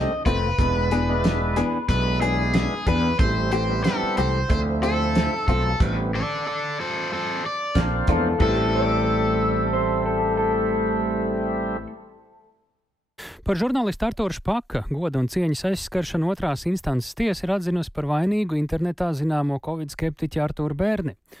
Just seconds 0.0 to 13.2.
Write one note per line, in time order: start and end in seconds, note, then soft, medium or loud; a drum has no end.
0.00 0.12 G3 medium
0.00 0.12 A3 medium
0.00 0.13 C4 medium
0.00 0.13 D#4 medium
0.00 0.22 D#5 medium
0.26 0.52 F1 medium
0.26 0.47 D#3 medium
0.26 0.47 A3 medium
0.26 0.47 C4 medium
0.26 0.46 F4 medium
0.26 1.88 B4 loud
0.26 kick medium
0.26 closed hi-hat medium
0.59 1.61 E1 medium
0.59 0.90 G#3 medium
0.59 0.90 B3 medium
0.59 0.90 D4 medium
0.59 0.90 E4 medium
0.59 kick medium
0.59 closed hi-hat medium
0.91 1.13 E3 medium
0.91 1.12 B3 medium
0.91 1.12 D4 medium
0.91 1.12 G#4 medium
0.91 closed hi-hat medium
1.09 1.60 G#3 medium
1.09 1.61 B3 medium
1.09 1.61 D4 medium
1.09 1.61 E4 medium
1.24 snare loud
1.24 closed hi-hat medium
1.56 1.78 E3 medium
1.56 1.77 B3 medium
1.56 1.77 D4 medium
1.56 1.77 G#4 medium
1.56 closed hi-hat medium
1.89 2.66 B1 medium
1.89 2.74 G#3 medium
1.89 2.74 B3 medium
1.89 2.74 D4 medium
1.89 2.74 E4 medium
1.89 2.21 B4 medium
1.89 kick medium
1.89 closed hi-hat medium
2.21 2.43 E3 soft
2.21 2.43 B3 medium
2.21 2.43 D4 medium
2.21 2.53 G#4 medium
2.21 2.42 G#4 medium
2.21 closed hi-hat medium
2.54 2.88 G#4 medium
2.54 snare loud
2.54 closed hi-hat medium
2.87 3.13 E2 loud
2.87 3.08 E3 medium
2.87 3.08 B3 medium
2.87 3.08 D4 medium
2.87 3.08 G#4 medium
2.87 3.19 B4 medium
2.87 kick medium
2.87 closed hi-hat medium
3.19 3.84 A1 medium
3.19 3.51 G3 medium
3.19 3.51 A3 medium
3.19 3.51 C4 medium
3.19 3.51 E4 medium
3.19 3.52 C5 medium
3.19 kick loud
3.19 closed hi-hat medium
3.52 3.74 E3 medium
3.52 3.73 A3 medium
3.52 3.73 C4 medium
3.52 3.73 G4 medium
3.52 3.84 C5 medium
3.52 closed hi-hat medium
3.69 4.21 G3 medium
3.69 4.21 B3 medium
3.69 4.21 C4 medium
3.69 4.21 E4 medium
3.84 4.17 A4 medium
3.84 snare loud
3.84 closed hi-hat medium
4.03 muted fretless electric bass stroke soft
4.17 4.43 C2 medium
4.17 4.39 E3 medium
4.17 4.39 A3 medium
4.17 4.39 C4 medium
4.17 4.38 G4 medium
4.17 4.50 C5 medium
4.17 closed hi-hat medium
4.48 5.27 D2 loud
4.48 5.34 F3 medium
4.48 5.34 A3 medium
4.48 5.34 C4 medium
4.48 5.34 E4 medium
4.48 4.59 C5 medium
4.48 kick medium
4.48 closed hi-hat medium
4.83 5.04 A3 medium
4.83 5.03 C4 medium
4.83 5.03 F4 medium
4.83 5.47 A4 medium
4.83 closed hi-hat soft
5.15 snare medium
5.15 closed hi-hat medium
5.48 5.73 B1 medium
5.48 5.69 A3 medium
5.48 5.69 C4 medium
5.48 5.69 F4 medium
5.48 5.78 A4 medium
5.48 kick medium
5.48 closed hi-hat medium
5.79 6.22 A1 loud
5.79 6.11 G3 medium
5.79 6.11 B3 medium
5.79 6.12 C4 medium
5.79 6.12 E4 medium
5.79 kick loud
5.79 closed hi-hat medium
5.79 crash medium
6.15 6.45 A4 medium
6.15 6.46 D5 medium
6.47 6.76 A4 medium
6.47 6.78 D5 medium
6.80 7.09 A4 medium
6.80 7.11 C5 medium
7.13 7.42 A4 medium
7.13 7.44 C5 medium
7.46 7.76 D5 medium
7.75 8.01 A#1 medium
7.75 8.28 A#3 medium
7.75 8.28 C4 medium
7.75 8.28 D4 medium
7.75 8.28 F4 loud
7.75 8.09 A4 medium
7.75 kick medium
7.75 snare loud
7.75 closed hi-hat medium
8.07 8.34 E2 loud
8.07 8.30 F3 medium
8.07 8.29 G#3 medium
8.07 8.29 D4 medium
8.07 8.29 F4 medium
8.07 8.41 A4 medium
8.07 kick medium
8.07 closed hi-hat medium
8.39 11.85 A1 medium
8.39 11.89 E3 medium
8.39 11.77 G3 medium
8.39 11.77 A3 medium
8.39 11.77 C4 medium
8.39 11.77 E4 medium
8.39 11.87 A4 medium
8.39 kick loud
8.39 crash medium
8.43 11.93 A3 medium
8.49 11.99 G4 medium
8.75 9.69 D5 loud
9.73 10.04 C5 medium
10.06 10.36 A4 medium
10.37 12.48 A4 medium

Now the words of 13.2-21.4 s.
Par žurnālistu Artūru Špaka godu un cieņas aizskaršanu otrās instances tiesa ir atzinusi par vainīgu internetā zināmo covid skeptiķu Artūru Bērni.